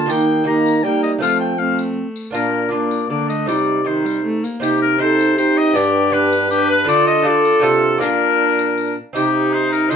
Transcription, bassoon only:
0, 0, Header, 1, 2, 480
1, 0, Start_track
1, 0, Tempo, 377596
1, 119, Time_signature, 3, 2, 24, 8
1, 12655, End_track
2, 0, Start_track
2, 0, Title_t, "Bassoon"
2, 0, Program_c, 0, 70
2, 125, Note_on_c, 0, 51, 68
2, 1072, Note_on_c, 0, 55, 64
2, 1091, Note_off_c, 0, 51, 0
2, 1545, Note_on_c, 0, 53, 67
2, 1564, Note_off_c, 0, 55, 0
2, 2624, Note_off_c, 0, 53, 0
2, 2975, Note_on_c, 0, 46, 67
2, 3945, Note_on_c, 0, 50, 56
2, 3964, Note_off_c, 0, 46, 0
2, 4420, Note_on_c, 0, 48, 55
2, 4439, Note_off_c, 0, 50, 0
2, 5640, Note_off_c, 0, 48, 0
2, 5875, Note_on_c, 0, 48, 80
2, 7317, Note_on_c, 0, 43, 82
2, 7336, Note_off_c, 0, 48, 0
2, 8732, Note_off_c, 0, 43, 0
2, 8740, Note_on_c, 0, 50, 79
2, 9651, Note_off_c, 0, 50, 0
2, 9698, Note_on_c, 0, 48, 76
2, 10192, Note_on_c, 0, 46, 73
2, 10211, Note_off_c, 0, 48, 0
2, 11399, Note_off_c, 0, 46, 0
2, 11637, Note_on_c, 0, 48, 71
2, 12603, Note_on_c, 0, 50, 68
2, 12622, Note_off_c, 0, 48, 0
2, 12655, Note_off_c, 0, 50, 0
2, 12655, End_track
0, 0, End_of_file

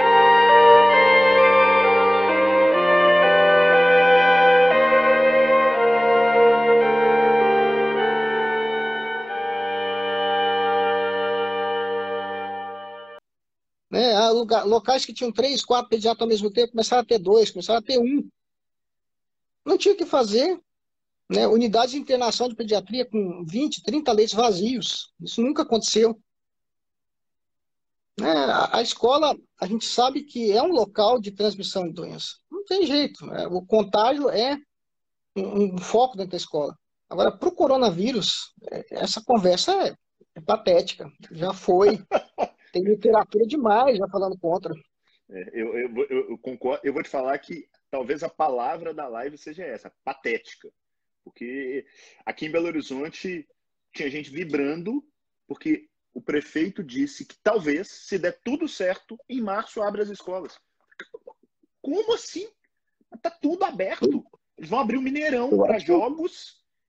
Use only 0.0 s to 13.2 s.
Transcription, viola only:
0, 0, Header, 1, 2, 480
1, 0, Start_track
1, 0, Key_signature, -2, "minor"
1, 0, Tempo, 903614
1, 19, Time_signature, 3, 2, 24, 8
1, 1459, Tempo, 985222
1, 2419, Tempo, 1022147
1, 2899, Tempo, 1081081
1, 3379, Tempo, 1188119
1, 3859, Tempo, 1339286
1, 4339, Tempo, 1301518
1, 5755, End_track
2, 0, Start_track
2, 0, Title_t, "Viola"
2, 0, Program_c, 0, 41
2, 21, Note_on_c, 0, 70, 79
2, 258, Note_on_c, 0, 74, 85
2, 266, Note_off_c, 0, 70, 0
2, 495, Note_on_c, 0, 72, 79
2, 503, Note_off_c, 0, 74, 0
2, 979, Note_on_c, 0, 70, 74
2, 987, Note_off_c, 0, 72, 0
2, 1213, Note_on_c, 0, 72, 72
2, 1221, Note_off_c, 0, 70, 0
2, 1455, Note_off_c, 0, 72, 0
2, 1458, Note_on_c, 0, 74, 80
2, 1692, Note_on_c, 0, 71, 83
2, 1700, Note_off_c, 0, 74, 0
2, 2417, Note_on_c, 0, 72, 76
2, 2425, Note_off_c, 0, 71, 0
2, 2894, Note_off_c, 0, 72, 0
2, 2897, Note_on_c, 0, 70, 70
2, 3380, Note_on_c, 0, 69, 55
2, 3386, Note_off_c, 0, 70, 0
2, 3615, Note_on_c, 0, 67, 54
2, 3621, Note_off_c, 0, 69, 0
2, 3860, Note_on_c, 0, 69, 46
2, 3866, Note_off_c, 0, 67, 0
2, 4099, Note_off_c, 0, 69, 0
2, 4339, Note_on_c, 0, 70, 55
2, 5472, Note_off_c, 0, 70, 0
2, 5755, End_track
0, 0, End_of_file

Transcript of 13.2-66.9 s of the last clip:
Né? locais que tinham três, quatro pediatras ao mesmo tempo começaram a ter dois, começaram a ter um. Não tinha o que fazer. Né, unidades de internação de pediatria com 20, 30 leitos vazios. Isso nunca aconteceu. Né, a, a, escola, a gente sabe que é um local de transmissão de doença. Não tem jeito. Né, o contágio é um, um, foco dentro da escola. Agora, para o coronavírus, é, essa conversa é, é patética. Já foi. tem literatura demais já falando contra. É, eu, eu, eu, eu, concordo. Eu vou te falar que talvez a palavra da live seja essa, patética. Porque aqui em Belo Horizonte tinha gente vibrando, porque o prefeito disse que talvez, se der tudo certo, em março abre as escolas. Como assim? Está tudo aberto. Eles vão abrir o um Mineirão para jogos